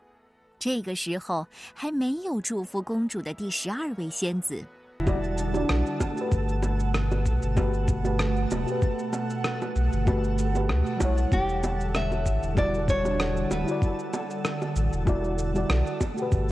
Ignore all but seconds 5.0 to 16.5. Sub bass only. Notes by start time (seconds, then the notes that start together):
Already playing: E1
5.70 B1
6.32 G1
7.25 B1
7.43 G1
8.51 D1
9.76 B1
9.93 G1
10.70 D2
11.01 B1
11.32 E1
12.26 A1
12.42 E1
13.50 D1
14.76 A1
14.92 E1
15.69 B1
16.32 G1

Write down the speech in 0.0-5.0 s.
这个时候，还没有祝福公主的第十二位仙子，